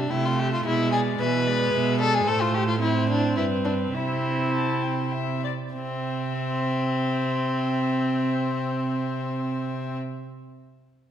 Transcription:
Already playing: D4
0.09 C3 A3 E4 G5
0.25 F4
0.39 G4 E5
0.53 F4
0.65 B2 G#3 E4 E5
0.92 G#4 D5
1.19 B2 E3 B4 E5
1.46 G#3 D5
1.73 B2 E5
1.99 A4 D5
2.15 G#4
2.26 A2 A3 A4 C5
2.42 F4
2.55 G4
2.68 F4
2.80 C4 E4 C5
3.10 D4
3.37 G2 E4 B4
3.65 D4
3.94 C3 C4 E4 E5
4.53 A5
4.82 G5
5.12 E5
5.44 D5
5.74 C3 C4 E5

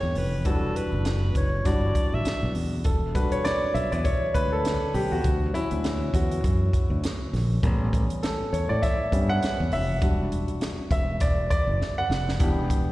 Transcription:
Already playing: E3 A3 C#4 G4 C#5
0.03 E2
0.15 F1 B4, open hi-hat
0.45 E1 E3 G3 D4 F#4 A4, kick, closed hi-hat
0.76 B4, closed hi-hat
0.93 F#1
1.05 snare, closed hi-hat
1.35 F#1 C#5, kick, closed hi-hat
1.64 G1 E3 G3 D4 F#4 D5, kick, snare, closed hi-hat
1.95 kick, closed hi-hat
2.12 A1 E5
2.25 muted fingered electric bass stroke, snare, closed hi-hat
2.43 B1
2.55 E2, open hi-hat
2.84 E1 A4, kick, closed hi-hat
3.14 G3 D4 F#4 B4, kick, closed hi-hat
3.32 C#5, muted fingered electric bass stroke, closed hi-hat
3.45 D5, snare, closed hi-hat
3.74 B1 E5, closed hi-hat
3.92 E2 D5, closed hi-hat
4.04 C#5, kick, closed hi-hat
4.34 D2 B4, kick, closed hi-hat
4.52 A4
4.65 snare, closed hi-hat
4.94 B1 G4, open hi-hat
5.12 E2 F#4
5.24 D2, kick, closed hi-hat
5.53 F#3 C#4 E4, closed hi-hat
5.71 D2, closed hi-hat
5.84 snare, closed hi-hat
6.14 E2 F#4, kick, closed hi-hat
6.31 closed hi-hat
6.44 F#2, kick, closed hi-hat
6.73 kick, closed hi-hat
6.90 D2
7.04 snare, closed hi-hat
7.33 A#1, snare, open hi-hat
7.63 A1 G3 B3 C#4, kick, closed hi-hat
7.93 kick, closed hi-hat
8.10 closed hi-hat
8.23 A4, snare, closed hi-hat
8.53 E2 C#5, closed hi-hat
8.69 A2 D5
8.82 E5, kick, snare, closed hi-hat
9.11 G2 G3 B3 C#4, kick, closed hi-hat
9.29 F#5
9.43 snare, closed hi-hat
9.60 E2
9.72 F1 E5, open hi-hat
10.02 E1 G3 D4 F#4, kick, closed hi-hat
10.32 closed hi-hat
10.48 muted fingered electric bass stroke, closed hi-hat
10.61 snare, closed hi-hat
10.90 E1 E5, kick, closed hi-hat
11.20 E1 D5, kick, snare, closed hi-hat
11.50 D5, kick, closed hi-hat
11.67 F#1
11.81 snare
11.98 F#5
12.10 F1, snare
12.29 snare
12.39 E1 E3 B3 D4 G4, kick, closed hi-hat
12.70 kick, closed hi-hat
12.87 muted fingered electric bass stroke

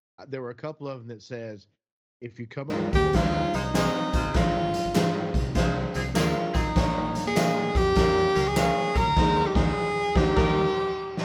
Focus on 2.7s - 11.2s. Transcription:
Already playing: G#2 G#3 D#4 A#4
2.73 G#3 F4
2.92 D#2 A#3 G4, kick, closed hi-hat, tambourine, high conga, low conga
3.03 C4 G#4
3.13 G#3 D#4 F4 C5, kick, snare, closed hi-hat, tambourine, high conga
3.34 G3 D#4
3.53 C2 G#3 D#4 C5, closed hi-hat, tambourine, high conga
3.74 G#3 C4 D#4 G#4 C5 D#5 G#5, snare, clap, closed hi-hat, tambourine, high conga
4.13 A#1 G#3 F4 C5, kick, closed hi-hat, tambourine, high conga, low conga
4.24 G1
4.34 G#1 G#3 F4 C5, kick, snare, closed hi-hat
4.73 closed hi-hat, tambourine, high conga
4.85 G#1
4.94 G#2 G#3 F4 G#4 C5 F5, snare, clap, closed hi-hat, tambourine, muted conga
5.33 C2, kick, closed hi-hat, high conga, low conga
5.55 G#3 F4 C5, kick, snare, closed hi-hat, tambourine, high conga
5.94 C2 F3 C4 G#4, closed hi-hat, tambourine, high conga
6.14 D#2 F3 G#3 C4 F4 G#4 A#4 C5 F5, snare, clap, closed hi-hat, tambourine, muted conga, high conga
6.18 F4
6.53 G#1 F3 C4 D#4 G#4, kick, closed hi-hat, tambourine, high conga, low conga
6.66 A1
6.76 A#1 A#3 F4 C#5, kick, snare, closed hi-hat, tambourine
7.15 closed hi-hat, tambourine, muted conga, high conga
7.26 A#2 G#4
7.35 A#2 A#3 F4 A#4 C#5 D#5 F5, snare, clap, closed hi-hat, tambourine
7.75 F2 G4, kick, closed hi-hat, tambourine, muted conga, high conga, low conga
7.95 F3 A#3 C#4 F4 A#4, kick, snare, closed hi-hat, tambourine, high conga
8.34 C#2 F3 C#4 A#4, closed hi-hat, tambourine, high conga
8.47 G#4
8.56 F3 A#3 C#4 F4 A#4 C#5 F5, snare, clap, closed hi-hat, tambourine, muted conga, high conga
8.94 A#1 F3 C#4 A#4, kick, closed hi-hat, tambourine, muted conga, high conga, low conga
9.07 D2
9.16 D#2 G#3 D#4 G#4 C5 D#5, kick, snare, crash
9.46 G4
9.55 D#2 G#3 D#4 G#4 C5 D#5, kick, snare
10.15 D#2 G#3 D#4 G4 G#4 C5 D#5, kick, snare
10.36 D#2 G3 D#4 G4 A#4 D#5, kick, snare, crash
11.17 snare

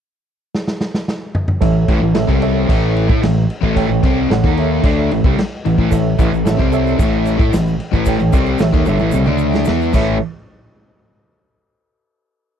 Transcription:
0.55 snare
0.68 snare
0.81 snare
0.94 snare
1.08 snare
1.35 mid tom
1.48 mid tom
1.61 A1 A2 E3 A4 C#5 E5, kick, crash
1.88 A1 A2 E3, kick, crash
2.02 A1 A2 E3
2.14 A1 A2 E3 A4 C#5 E5, snare, crash
2.27 C2 C3 G3 C4, kick
2.41 A4 C#5 E5, crash
2.68 A1 A2 E3 A3, kick, crash
2.96 crash
3.08 A2 A3 E4, kick
3.22 A1 A2 E3, snare, crash
3.50 crash
3.61 A1 A2 E3 A3, kick
3.75 A4 C#5 G5, kick, crash
3.88 A1 A2 E3
4.03 C2 C3 G3 C4, kick, crash
4.30 A1 A2 E3 A4 C#5 F#5, snare, crash
4.44 D#2 D#3 A#3 D#4, kick
4.57 A4 C#5 E5, crash
4.83 D2 D3 A3 D4, kick, crash
5.11 A1 A2 E3, crash
5.24 C2 C3 G3, kick
5.39 muted overdriven electric guitar stroke, muted fingered electric bass stroke, muted distorted electric guitar stroke, snare, crash
5.65 A1 A2 E3, crash
5.78 A1 A2 E3, kick
5.91 A1 A2 E3 A4 C#5 E5, kick, crash, shaker
6.19 A1 A2 E3, kick, crash, shaker
6.32 A1 A2 E3, shaker
6.45 A1 A2 E3 A4 C#5 E5, snare, crash, shaker
6.57 C2 C3 G3 C4, kick
6.72 A4 C#5 E5, crash, shaker
6.86 shaker
6.98 A1 A2 E3 A3, kick, crash, shaker
7.25 crash, shaker
7.38 A2 A3 E4, kick, shaker
7.51 A1 A2 E3, snare, crash, shaker
7.67 shaker
7.80 crash
7.92 A1 A2 E3 A3, kick, shaker
8.05 A4 C#5 G5, kick, crash, shaker
8.19 A1 A2 E3, shaker
8.32 C2 C3 G3 C4, kick, crash, shaker
8.46 shaker
8.58 A1 A2 E3 A4 C#5 E5, snare, crash, shaker
8.72 D#2 D#3 A#3, kick, shaker
8.85 G1 G2 D3 A4 C#5 E5, crash, shaker
8.99 A1 A2 E3, shaker
9.11 C2 C3 G3, high tom, shaker
9.25 D2 D3 A3 D4, high tom, shaker
9.38 shaker
9.53 snare, shaker
9.65 E3 B3 E4, snare, shaker
9.69 E2
9.81 shaker
9.93 A1 A2 E3 A3 C#4 E4 A4 C#5 E5, kick, crash, shaker

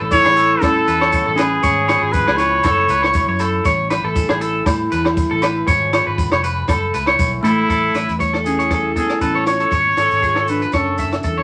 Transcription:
Already playing: A2 C#4 E4
0.00 A1 A4
0.11 E3 E4 C#5, kick, maracas
0.25 A1 G#4, cross-stick, low agogo
0.36 E4 A4, closed hi-hat, maracas
0.61 A2 C#4 E4 A4, kick, cross-stick, low agogo, maracas
0.87 E2 A2 E4 B4, closed hi-hat, maracas
1.01 C#5, cross-stick, low agogo
1.12 B2, kick, maracas
1.27 A1 A4
1.36 A2 C#4 G#4 B4, cross-stick, closed hi-hat, low agogo, maracas
1.63 G#1 G#2 C#4 C#5, kick, maracas
1.88 F4 C#5, cross-stick, closed hi-hat, low agogo, maracas
2.02 G#1 G#4
2.11 F3 F4 B4, kick, maracas
2.27 C#2 G#4, cross-stick, low agogo
2.36 E4 G#4 B4 C#5, closed hi-hat, maracas
2.63 F#1 A3 A4, muted steel-string acoustic guitar stroke, kick, cross-stick, low agogo, maracas
2.88 C#2 E4 B4, closed hi-hat, maracas
3.02 C#5, cross-stick, low agogo
3.13 F#3, kick, maracas
3.28 F#2 C#5
3.39 A4, closed hi-hat, low agogo, maracas
3.65 A1 A2 C#4 C#5, kick, maracas
3.90 E4 B4, cross-stick, closed hi-hat, low agogo, maracas
4.04 A1 A4
4.15 E3, kick, maracas
4.29 A1 G#4, cross-stick, low agogo
4.41 A4, closed hi-hat, maracas
4.66 A2 E4, muted clean electric guitar stroke, kick, cross-stick, low agogo, maracas
4.92 E2 A2 A4 B4, closed hi-hat, maracas
5.05 cross-stick, low agogo
5.17 E4, kick, maracas
5.31 A1 A4
5.42 A4 B4, cross-stick, closed hi-hat, low agogo, maracas
5.67 G#1 G#2 F3 C#4 F4 G#4 C#5, kick, maracas
5.93 F4 C#5, cross-stick, closed hi-hat, low agogo, maracas
6.06 G#1 B4
6.18 A2, kick, maracas
6.31 F1 C#5, cross-stick, low agogo
6.43 G#2 B4, closed hi-hat, maracas
6.68 F#1 A3 A4, muted steel-string acoustic guitar stroke, kick, cross-stick, low agogo, maracas
6.94 C#2 E4 B4, closed hi-hat, maracas
7.06 C#5, cross-stick, low agogo
7.19 B1 F#2, kick, maracas
7.43 A1 G#2 A3 E4 A4, closed hi-hat, low agogo, maracas
7.70 A1 A2 A4, kick, closed hi-hat, maracas
7.95 A1 C#4 B4, cross-stick, closed hi-hat, maracas
8.09 E2, closed hi-hat, maracas
8.20 E4 C#5, kick, closed hi-hat, maracas
8.33 A4, cross-stick
8.44 E3 C#4 G#4, closed hi-hat, maracas
8.59 C#5, closed hi-hat
8.70 E4 A4, kick, cross-stick, closed hi-hat, maracas
8.95 A2 B3 G#4 A4, kick, closed hi-hat, maracas
9.10 cross-stick, closed hi-hat, maracas
9.20 A1 C#4 A4 B4, kick, closed hi-hat, maracas
9.35 C#5
9.47 E4 F4 C#5, cross-stick, closed hi-hat, maracas
9.60 A4, closed hi-hat
9.71 G#1 C#5, muted steel-string acoustic guitar stroke, kick, closed hi-hat, maracas
9.97 G#1 G#4 A4, cross-stick, closed hi-hat, maracas
10.11 G#1, closed hi-hat, maracas
10.22 F4 G#4, kick, closed hi-hat, maracas
10.36 A4, cross-stick
10.47 F3 D4 B4, closed hi-hat, maracas
10.61 B4, closed hi-hat, maracas
10.72 F#1 F#2 C#4 A4 C#5, kick, cross-stick, closed hi-hat, maracas
10.98 E4 E5, kick, closed hi-hat, maracas
11.11 cross-stick, closed hi-hat, maracas
11.23 E2 E4 A4, kick, closed hi-hat, maracas
11.38 C#5

